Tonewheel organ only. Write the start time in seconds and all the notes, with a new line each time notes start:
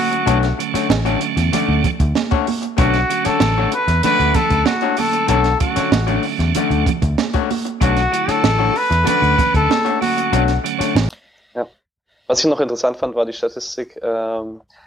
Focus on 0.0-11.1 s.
Already playing: D3 F#3 A3 C#4
0.59 D3 F#3 A3 C#4
1.06 D3 F#3 A3 C#4
2.78 D3 F#3 A3 C#4
3.09 D3 F#3 A3 C#4
4.03 C#3 F#3 A3 C#4
4.10 D3
4.97 D3 F#3 A3 C#4
5.60 D3 F#3 A3 C#4
6.07 D3 F#3 A3 C#4
7.80 D3 F#3 A3 C#4
8.12 D3 F#3 A3 E4
9.06 D3 F#3 A3 C#4
10.01 D3 F#3 A3 C#4
10.64 D3 F#3 A3 C#4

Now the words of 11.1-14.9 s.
Ja. Was ich noch interessant fand, war die Statistik, ähm,